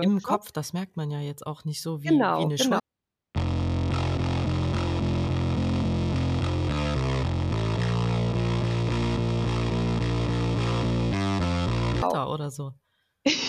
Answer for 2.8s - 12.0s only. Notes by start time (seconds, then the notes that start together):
3.36 F1
3.90 F1
4.18 F1
4.46 F1
4.73 F1
5.00 F1
5.29 F1
5.56 F1
5.84 F1
6.13 F1
6.41 F1
6.68 D2
6.95 C2
7.23 F1
7.51 A1
7.77 A#1
8.34 A#1
8.62 A#1
8.90 A#1
9.17 A#1
9.45 A#1
9.71 A#1
10.00 A#1
10.28 A#1
10.56 A#1
10.84 A#1
11.12 G2
11.39 F2
11.67 A#1
11.94 A#1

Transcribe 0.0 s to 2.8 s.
im Kopf, das merkt man ja jetzt auch nicht so wie, genau, wie eine genau.